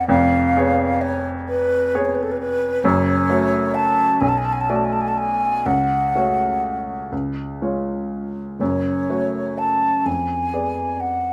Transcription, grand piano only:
Already playing: F2 B3 G#4 D5
0.08 F1 F2
0.57 B3 G#4 C#5
1.95 B3 G#4 C#5
2.84 F#1 F#2
3.29 A3 F#4 C#5
4.22 B1
4.69 A3 F#4 D5
5.66 C#2
6.15 A3 F#4 C#5
7.12 C#2
7.62 G#3 F4 C#5
8.60 F#1 F#2
9.10 A3 F#4 C#5
10.06 F2
10.53 B3 G#4 D5

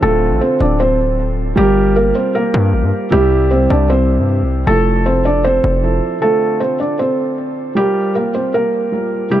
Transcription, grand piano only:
0.01 D3 C4 F4
1.56 G3 F4 A#4
3.10 C3 G3 E4
4.65 F3 E4 A4
5.82 F3 E4 A4
6.20 D3 C4 F4
7.75 G3 F4 A#4
8.92 G3 F4 A#4
9.30 C3 G3 E4

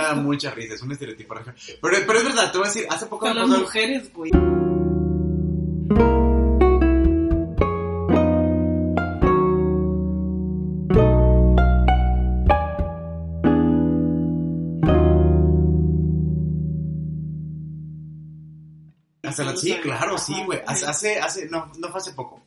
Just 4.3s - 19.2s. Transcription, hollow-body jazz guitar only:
4.33 D#3 F#3 C#4 F4
5.91 G#3
5.96 A#3 A#4
6.01 E4
6.61 F#4
6.81 E4
7.61 G#4 C#5
8.09 F3 B3 D#4
8.14 G#4 D#5
8.97 F5
9.22 D#3 F#3 C#4 F#4
9.27 C#5
10.90 F#3
10.96 A3 A4 D#5
11.01 D#4
11.58 F5
11.88 F#5
12.50 D5 G#5
13.44 E3 B3 D4 G#4
14.83 D#3
14.87 F#3 C#4 D#5
14.94 F4

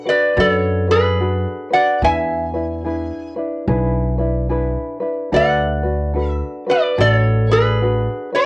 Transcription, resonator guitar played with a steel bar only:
Already playing: F#5
0.09 B4 D5
0.40 A4 D5
0.53 C#5
0.91 G#4 B4
1.73 D5 F#5
2.04 E5 G#5
5.34 D5 F#5
6.29 E5
6.70 B4 D5
7.00 A4 D5
7.14 C#5
7.51 G#4 B4
8.35 C#5 E5

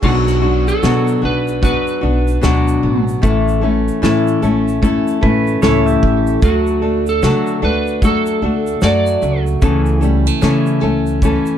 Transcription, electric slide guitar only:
0.04 F#4
0.68 A4
1.25 B4
1.65 B4
2.45 D4
6.45 F#4
7.09 A4
7.65 B4
8.05 A4
8.84 D5

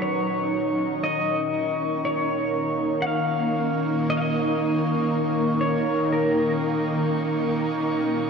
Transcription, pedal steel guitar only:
0.02 C#5
1.03 D#5
2.05 C#5
3.02 F#5
3.07 F5
4.10 D#5
4.17 F5
4.21 D#5
5.61 C#5
6.13 A#4

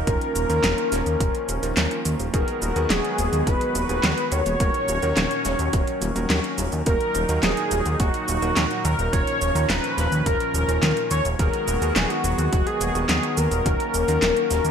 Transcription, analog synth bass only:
0.07 D#1
0.36 D#1
0.50 D#2
0.64 D#1
0.92 D#1
1.06 D#2
1.20 D#1
1.49 D#1
1.63 D#1
1.77 D#2
2.05 D#2
2.20 D#1
2.34 D#1
2.62 D#1
2.76 D#2
2.90 D#1
3.18 D#1
3.33 D#2
3.47 D#1
3.75 D#1
3.89 D#1
4.03 D#2
4.32 D#2
4.46 D#1
4.60 D#1
4.89 D#1
5.03 D#2
5.17 D#1
5.45 D#1
5.59 D#2
5.73 D#1
6.01 D#1
6.16 D#1
6.30 D#2
6.58 D#1
6.72 D#2
6.87 D#1
7.15 D#1
7.29 D#2
7.43 D#1
7.72 D#1
7.86 D#2
8.00 D#1
8.28 D#1
8.42 D#1
8.57 D#2
8.85 D#2
8.99 D#1
9.13 D#1
9.41 D#1
9.55 D#2
9.70 D#1
9.98 D#1
10.12 D#2
10.26 D#1
10.54 D#1
10.69 D#1
10.83 D#2
11.11 D#2
11.25 D#1
11.39 D#1
11.68 D#1
11.82 D#2
11.96 D#1
12.24 D#1
12.38 D#2
12.53 D#1
12.81 D#1
12.95 D#1
13.09 D#2
13.37 D#2
13.51 D#1
13.66 D#1
13.94 D#1
14.08 D#2
14.22 D#1
14.51 D#1
14.65 D#2

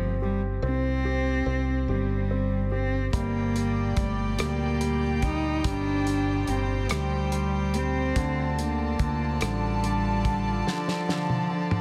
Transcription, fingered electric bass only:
Already playing: G1
0.62 C2
1.46 C2
1.88 G1
3.13 G1
3.97 G1
4.39 D2
5.64 G1
6.48 G1
6.90 D2
8.16 D2
8.99 D2
9.41 A1

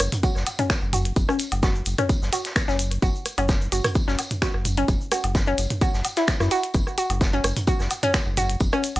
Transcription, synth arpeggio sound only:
0.23 F#4
0.59 C#4
0.93 F#4
1.29 C#4
1.63 F#4
1.98 C#4
2.33 F#4
2.68 C#4
3.02 F#4
3.38 C#4
3.72 F#4
4.08 C#4
4.42 F#4
4.78 C#4
5.12 F#4
5.47 C#4
5.82 F#4
6.17 E4
6.40 E4
6.51 F#4
6.98 F#4
7.33 C#4
7.68 F#4
8.03 C#4
8.37 F#4
8.73 C#4

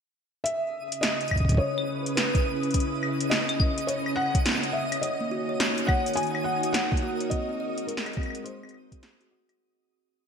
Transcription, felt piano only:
0.44 E5
1.01 D#5
1.58 C#5
2.15 B4
3.30 D#5
3.87 C#5
4.16 F#5
4.73 E5
5.01 D#5
5.87 F#5
6.16 G#5
6.44 F#5
6.73 F#5
7.30 D#5
7.87 A#4
8.44 C5

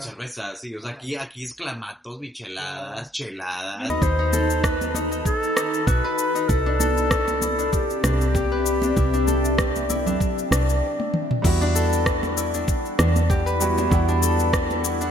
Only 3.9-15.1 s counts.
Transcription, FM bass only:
4.02 D#2
5.87 B1
6.49 C2
8.04 C2
8.97 C2
10.51 C2
11.44 E2
12.99 E2
13.92 E2

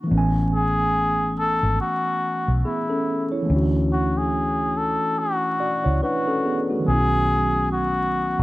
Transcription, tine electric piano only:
0.04 E3 A3
0.11 B3 C#4
0.18 G#5
2.65 B3 G#4
2.90 C#4 A4
3.32 E4 C#5
3.42 E3 A3
3.49 C#4 D4
3.56 F#4
5.60 F#4 D5
5.84 E4 C#5
6.03 D4 B4
6.27 C#4 A4
6.45 B3 G#4
6.70 A3 F#4
6.80 D#3 F#3
6.87 B3 C#4
6.94 E4
7.00 F#4

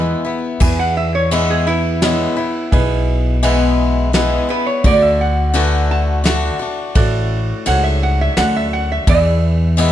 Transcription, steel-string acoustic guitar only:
Already playing: E3 G#3 B3 E4
0.25 B3 E4
0.60 E2
1.31 E3 G#3 B3 E4
1.67 B3 E4
2.02 E3 G#3 B3 E4
2.37 B3 E4
2.73 B2
3.43 E3 G#3 B3 E4
4.13 E3 G#3 B3 E4
4.49 B3 E4
4.84 D3
5.54 D3 A3 D4 F#4
6.24 D3 A3 D4 F#4
6.59 D4 F#4
6.95 A2
7.66 G#2
8.37 F#2
9.08 E2
9.77 E3 G#3 B3 E4

